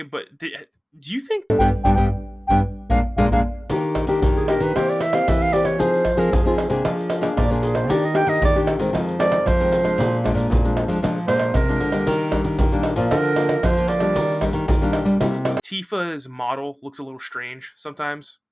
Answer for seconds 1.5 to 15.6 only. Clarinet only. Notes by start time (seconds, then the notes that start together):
4.37 G#4
4.49 A#4
4.62 B4
4.76 C5
4.90 D5
5.01 E5
5.15 F5
5.29 E5
5.43 F5
5.53 D5
5.65 C#5
5.80 C5
6.19 A#4
6.34 G#4
6.47 F4
7.37 D5
7.51 F4
7.63 G#4
7.75 C5
7.90 D5
8.05 D#5
8.16 G5
8.29 D#5
8.45 D5
9.20 D5
9.47 C5
11.28 C5
11.55 A#4
13.11 A#4
13.65 C5
13.89 D5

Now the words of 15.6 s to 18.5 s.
Tifa's model looks a little strange sometimes?